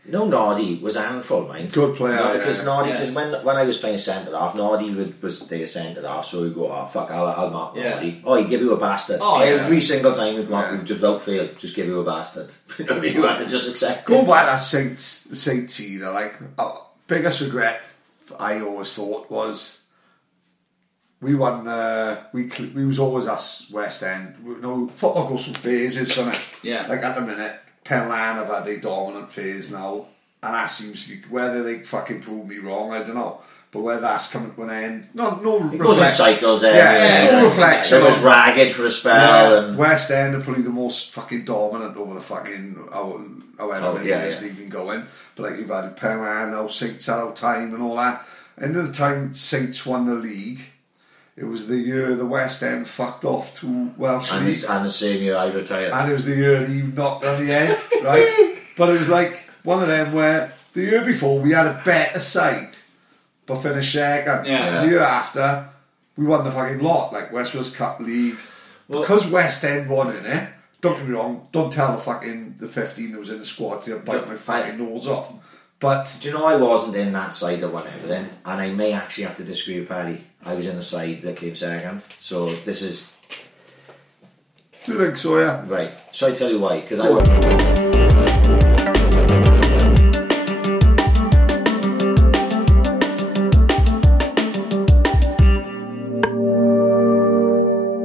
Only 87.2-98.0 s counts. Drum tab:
HH |x-x-x-x-x-x-x-x-|x-x-x-x-x-x-x-x-|x-x-x-x-x-x-x-x-|x-x-x-x-x-x-x-x-|
SD |----o-------o---|--o-o-------o---|----o-------o---|--o-o-------o---|
BD |o---------o--o--|o---------o-----|o---------o--o--|o---------o-----|

HH |x-x-x-x-x-x-x-x-|x-x-x-x-x-x-x-x-|----------------|----------------|
SD |----o-------o---|--o-o-------o---|----------r-----|----------------|
BD |o---------o--o--|o---------o--o--|o---------------|----------------|